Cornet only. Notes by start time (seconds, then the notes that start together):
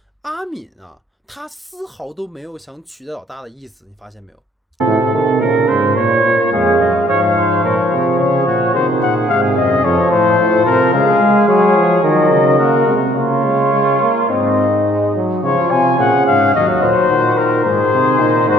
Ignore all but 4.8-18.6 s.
6.53 F5
7.09 F5
7.64 C#5
8.20 C#5
8.74 C5
9.02 F#5
9.29 F5
9.57 D#5
9.84 C#5
10.11 C5
10.66 A#4
10.93 F5
11.49 C#5
12.04 D#5
12.59 A#4
13.15 C#5
14.29 D#5
15.43 C#5
15.71 G#5
16.00 F#5
16.27 F5
16.54 D#5
16.83 C5
17.38 A#4
17.65 C5
18.49 C5